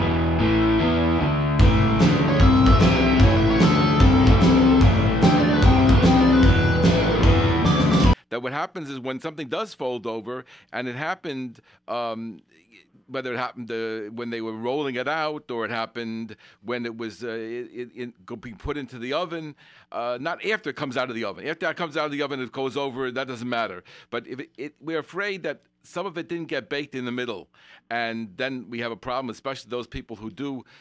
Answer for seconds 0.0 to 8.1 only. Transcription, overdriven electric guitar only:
0.00 E2 B2 E3
0.39 A2 E3 A3
0.80 E3 B3 E4
1.20 D3 A3 D4
1.60 A2 E3 A3
2.01 D3 A3 D4
2.41 C3 G3 C4
2.68 A2 E3 A3
2.81 C3 G3 C4
3.21 A2 E3 A3
3.60 D3 A3 D4
4.00 C3 G3 C4
4.28 A2 E3 A3
4.41 C3 G3 C4
4.81 A2 E3 A3
5.23 D3 A3 D4
5.64 C3 G3 C4
5.90 A2 E3 A3
6.03 C3 G3 C4
6.44 E2 B2 E3
6.85 A2 E3 A3
7.23 E3 B3 E4
7.64 D3 A3 D4
8.04 B2 F#3 B3

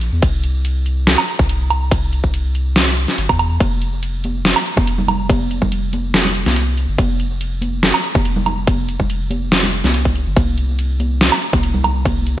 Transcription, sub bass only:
Already playing: A#1
0.13 E2
0.23 C2
1.39 C2
2.24 C2
3.18 G1
3.29 E2
3.60 F1
4.77 F1
5.62 F1
6.46 C2
6.88 G1
6.98 F1
8.15 F1
9.00 F1
9.84 C2
10.27 G1
10.37 C2
11.53 C2

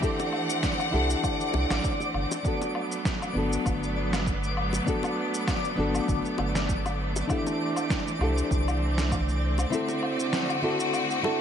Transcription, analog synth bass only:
0.94 C2
1.54 C2
1.71 A1
2.15 G1
3.35 G1
3.66 G1
5.78 G1
6.09 G1
6.39 G1
8.21 C2
8.51 C2

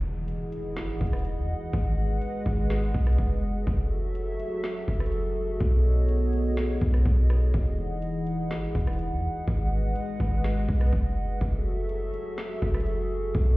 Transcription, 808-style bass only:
Already playing: E1
0.77 G#1
1.01 E1
1.37 E2
1.73 G#1
2.46 G#1
2.94 B1
3.18 F#1
3.67 F#1
4.88 F#1
5.60 B1
6.81 B1
7.06 B1
7.54 E1
8.51 G#1
8.75 E1
9.11 E2
9.48 G#1
10.20 G#1
10.69 B1
10.93 F#1
11.41 F#1
12.62 F#1
13.35 B1

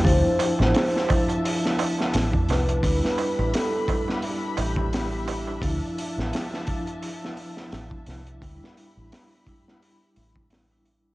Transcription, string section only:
0.05 F3 D4 E5 A5
2.84 G4 E5 B5
5.63 F3 A5
8.41 G4 B5

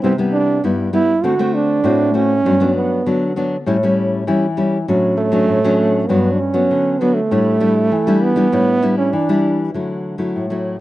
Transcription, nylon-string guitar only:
0.04 C3 G3 B3 E4
0.18 G3 B3 E4
0.64 G2 G3 B3 E4
0.93 G3 B3 E4
1.24 D3 A3 C4 F#4
1.39 A3 C4 F#4
1.84 A2 A3 C4 F#4
2.14 A3 C4 F#4
2.45 G2 F#3 B3 D4
2.60 F#3 B3 D4
3.06 D3 F#3 B3 D4
3.36 F#3 B3 D4
3.66 A2 G3 C#4 E4
3.83 G3 C#4 E4
4.27 E3 G3 C#4 E4
4.57 G3 C#4 E4
4.88 A2 F#3 C#4 D4
5.32 F#3 C#4 D4
5.49 A2
5.64 F#3 C#4 D4
6.09 G2 F#3 B3 D4
6.54 F#3 B3
6.71 D3
7.01 F#3 B3 D4
7.31 A2 G3 D4 E4
7.60 G3 D4 E4
7.92 E3
8.07 G3 D4 E4
8.36 G3 D4 E4
8.52 A2 G3 D4 E4
8.82 G3 D4 E4
9.13 E3
9.29 G3 D4 E4
9.74 D3 F#3 A3 E4
10.18 F#3 A3 E4
10.36 A2
10.50 F#3 A3 E4

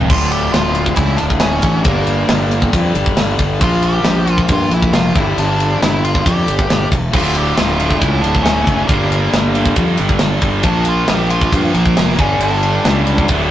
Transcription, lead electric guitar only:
0.10 F4
0.32 G4
0.53 F4
0.96 E4
1.17 D4
1.40 C#4
1.83 A#3
3.62 F4
3.84 G4
4.31 F4
4.53 F4
4.74 E4
4.94 F4
5.17 E4
5.39 D4
5.82 E4
6.05 F4
6.25 G4
7.15 F4
7.38 G4
7.57 F4
7.80 F4
8.00 E4
8.22 D4
8.43 C#4
8.87 A#3
10.65 D4
10.88 F4
11.09 G4
11.30 F4
11.74 A#3
12.19 C#4
12.43 D4

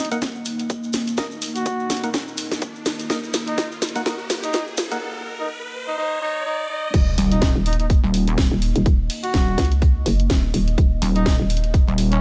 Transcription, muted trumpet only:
0.11 D#4
1.55 F#4
3.47 D#4
4.43 D#4
5.39 D#4
5.87 D#4
5.98 D#4
6.22 D#4
6.46 D#4
6.70 D#4
7.32 D#4
7.66 D#4
7.80 D#4
9.23 F#4
11.16 D#4
12.11 C#4

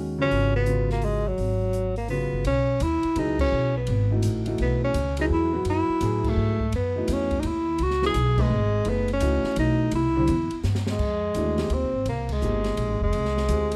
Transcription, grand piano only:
Already playing: D#3 G#3 C#4 F#4
0.18 C#3 F#3 B3 F4
0.67 C#3 F#3 B3 F4
2.08 C#3 F#3 B3 F4
3.16 F#3 B3 E4 G#4
4.10 E3 A3 D#4 F#4
4.46 E3 A3 D#4 F#4
5.18 F#3 B3 E4 G#4
5.52 F#3 B3 E4 F#4
6.00 F#3 B3 E4 G#4
6.96 E3 A3 D#4 F#4
8.02 F#3 B3 E4 G#4
8.37 A3 D#4 G#4 B4
8.85 A3 D#4 G#4 B4
9.21 E3 A3 D#4 F#4
9.57 E3 A3 D#4 F#4
10.16 D3 G3 C4 E4
11.35 E3 A3 D4 F#4
11.58 F3 A#3 D#4 G4
12.41 F3 A#3 D#4 G4
13.50 C4 F4 G4 G#4

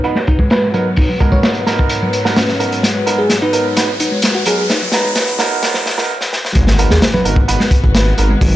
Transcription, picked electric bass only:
Already playing: D#4
0.28 D#4
0.39 G#3
0.51 G#3
0.74 F#3
0.98 D#4
1.09 F#3
1.21 G#3
1.33 G#3
2.02 F#3
2.37 C#4
2.84 G#3
3.42 D#4
4.00 D#4
4.12 G#3
4.23 G#3
4.46 F#3
4.69 D#4
4.81 F#3
4.93 G#3
5.05 G#3
5.75 F#3
6.56 G#3
7.14 F#3
7.60 G#3
8.30 G#3
8.42 F#3

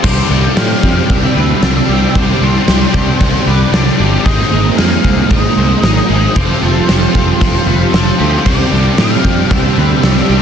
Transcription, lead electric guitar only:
0.06 D5
0.58 F5
1.12 E5
2.17 D5
2.42 C5
3.47 D5
4.25 D#5
4.77 F5
5.31 D#5
6.37 D5
6.62 C5
7.67 C5
8.46 D5
8.98 F5
9.51 E5

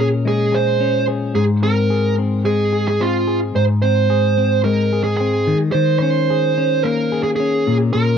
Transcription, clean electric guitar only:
Already playing: A#2 C#4 G#4
0.25 G#3
0.52 G#4
0.80 C#4
1.08 G#4
1.35 G#2
1.63 C4
1.90 G#4
2.18 C4
2.45 G#3
2.73 G#4
3.00 C4
3.27 G#4
3.55 G#2
3.83 C4
4.10 G#4
4.38 C4
4.65 G#3
4.93 G#4
5.20 C4
5.47 D#3
5.74 D#3
6.02 C#4
6.30 G#4
6.58 C#4
6.85 A#3
7.12 G#4
7.40 C#4
7.67 A#2
7.95 A#2

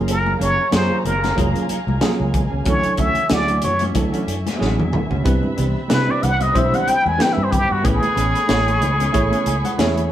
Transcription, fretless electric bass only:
Already playing: F#1
0.41 F#1
0.73 F#2
0.91 muted fretless electric bass stroke
1.05 F#1
1.38 F1
1.70 muted fretless electric bass stroke
1.87 C2
2.20 C#2
2.52 C#2
2.66 D2
2.86 muted fretless electric bass stroke
2.99 D2
3.31 D2
3.64 F#2
3.96 D2
4.27 F#2
4.61 A1
4.79 E2
4.93 D2
5.11 C#2
5.26 C2
5.58 C2
5.91 C3
6.08 muted fretless electric bass stroke
6.23 C2
6.56 B1
6.87 muted fretless electric bass stroke
7.06 E2
7.37 G2
7.71 G2
7.85 A1
8.17 A1
8.49 A1
8.81 C#2
9.14 A1
9.46 C#2
9.79 E2

